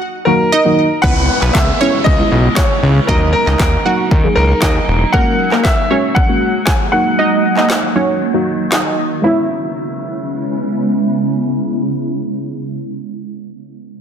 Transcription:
0.25 D#3 F#3 A#3 D#4 F#4 A#4
0.52 D#4 D#5
0.65 D#3 F#3 A#3 D#4 F#4
1.02 C#2 C#3 G#3 B3 C#4 E4 B4 F#5, kick, downlifter
1.42 B1 B3 B4, clap
1.53 C#2 E5, kick, snare, clap
1.80 G#3 B3 C#4 E4 C#5
2.04 C#2 D#5, kick
2.19 G#3 B3 C#4 E4
2.32 B1
2.56 C#5, kick, snare, clap
2.83 C#2
3.07 D#2 F#3 A#3 D#4 F#4 A#4 D#5, kick
3.33 A#4
3.47 C#2 D#4 D#5, clap
3.60 D#2, kick, snare, clap
3.85 F#3 A#3 D#4 F#4 F#5
4.11 D#2, kick
4.24 F#3 A#3 D#4 G#4
4.35 C#2 A#4
4.62 D#2 D#4 D#5, kick, snare, clap
4.88 E1
5.12 G#3 A#3 C#4 F#4 A#4 F#5, kick
5.52 A#3 A#4, clap
5.63 E5, kick, snare, clap
5.90 G#3 A#3 C#4 F#4 C#5
6.15 F#5, kick
6.28 G#3 A#3 C#4 F#4
6.66 G#5, kick, snare, clap
6.92 D#3 F#3 A#3 D#4 F#4 F#5
7.19 D#4 D#5
7.57 D#4 D#5, clap
7.70 snare, clap
7.95 F#3 A#3 C#4 D#4 F#4 C#5
8.34 F#3 A#3 D#4 F#4
8.72 D#4 D#5, snare, clap
9.22 C#3 G#3 B3 C#4 E4 E5
9.26 E4

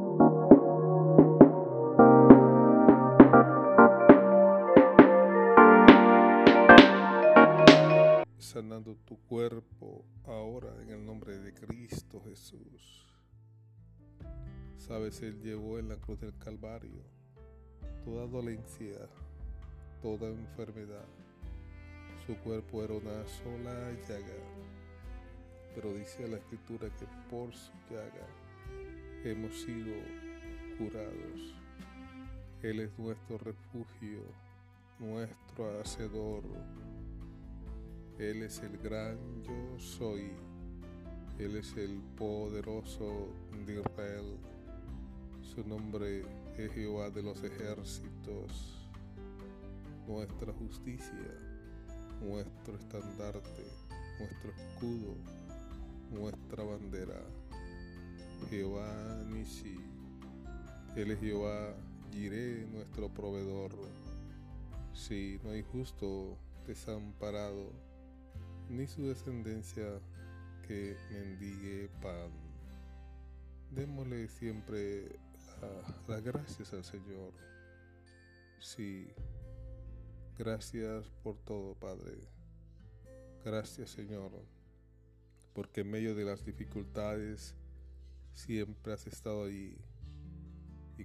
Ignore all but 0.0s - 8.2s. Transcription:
Already playing: A#4
0.06 D#3 F4 F#4 C#5
0.20 A#3 C#4 D#4 F#4 A#4
0.51 snare
1.18 snare
1.41 snare
1.63 C3 D#4 G4 D5
1.99 A#3 C4 D#4 G4 A#4
2.30 snare
2.88 snare
3.20 snare
3.33 A#3 C4 D#4 G4 A#4
3.64 G3 F4 A#4 D5 A5
3.78 A#3 D4 F4 G4 A#4
4.00 D5
4.09 snare
4.32 D5
4.68 C5
4.77 snare
4.99 C5, snare
5.35 A#4
5.57 A#3 D4 F4 G4 A4 A#4
5.88 snare
6.47 snare
6.55 D5
6.69 A#3 D4 F4 G4 C5
6.78 snare
7.23 D#3 F#4 C#5 D#5
7.36 A#3 C#4 D#4 F#4 A#4
7.59 D#5
7.67 snare
7.90 D#5

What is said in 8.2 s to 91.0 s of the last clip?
sanando tu cuerpo ahora en el nombre de Cristo Jesús. Sabes, Él llevó en la cruz del Calvario toda dolencia, toda enfermedad. Su cuerpo era una sola llaga, pero dice la escritura que por su llaga hemos sido curados. Él es nuestro refugio, nuestro hacedor. Él es el gran yo soy. Él es el poderoso de Israel. Su nombre es Jehová de los ejércitos, nuestra justicia, nuestro estandarte, nuestro escudo, nuestra bandera. Jehová Nisi, Él es Jehová Jiré, nuestro proveedor. Si no hay justo desamparado, ni su descendencia que mendigue pan. Démosle siempre las gracias al Señor. Sí, gracias por todo, Padre. Gracias, Señor, porque en medio de las dificultades siempre has estado allí. Y